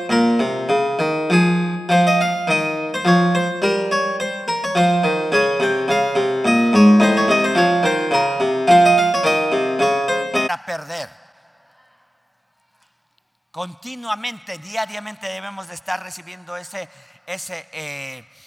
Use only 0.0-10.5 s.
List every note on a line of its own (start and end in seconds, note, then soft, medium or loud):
0.09 0.38 A#2 medium
0.09 1.31 A#4 medium
0.39 0.68 C3 medium
0.69 0.97 C#3 medium
0.99 1.28 D#3 medium
1.30 1.73 F3 medium
1.30 1.91 G#4 medium
1.89 2.31 F3 medium
1.89 2.05 C5 medium
2.07 2.20 D#5 medium
2.21 2.49 F5 medium
2.47 2.89 D#3 medium
2.47 2.92 D#5 medium
2.94 3.07 C5 medium
3.05 3.46 F3 medium
3.05 3.35 C#5 medium
3.35 3.58 C5 medium
3.62 4.43 G3 medium
3.62 3.87 A#4 medium
3.91 4.15 C#5 medium
4.20 4.47 C5 medium
4.48 4.61 A#4 medium
4.64 4.76 C#5 medium
4.75 5.02 F3 medium
4.75 5.32 C5 medium
5.04 5.30 D#3 medium
5.32 5.58 C#3 medium
5.32 6.97 C#4 soft
5.32 5.57 C#5 medium
5.60 5.87 C3 medium
5.60 5.85 G5 medium
5.88 6.15 C#3 medium
5.88 6.46 F5 medium
6.15 6.42 C3 medium
6.45 6.71 A#2 medium
6.45 6.74 D#5 medium
6.73 7.00 G#2 medium
6.73 6.98 C#5 medium
7.00 7.27 A2 medium
7.00 8.08 D#4 soft
7.00 7.16 C5 medium
7.17 7.30 C#5 medium
7.28 7.55 C3 medium
7.28 7.44 D#5 medium
7.44 7.58 C5 medium
7.55 7.82 F3 medium
7.55 7.85 C#5 medium
7.83 8.10 D#3 medium
7.83 8.09 C5 medium
8.11 8.38 C#3 medium
8.11 8.41 A#4 medium
8.40 8.66 C3 medium
8.68 9.08 F3 medium
8.68 9.75 F4 soft
8.68 8.83 C5 medium
8.86 8.98 D#5 medium
8.98 9.11 F5 medium
9.14 9.26 C#5 medium
9.23 9.50 D#3 medium
9.23 9.72 D#5 medium
9.52 9.78 C3 medium
9.79 10.19 C#3 medium
9.79 10.04 C#5 medium
10.08 10.31 C5 medium
10.34 10.49 C3 medium
10.34 10.49 D#5 medium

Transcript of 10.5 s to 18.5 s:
a perder. Continuamente, diariamente debemos de estar recibiendo ese, ese, eh,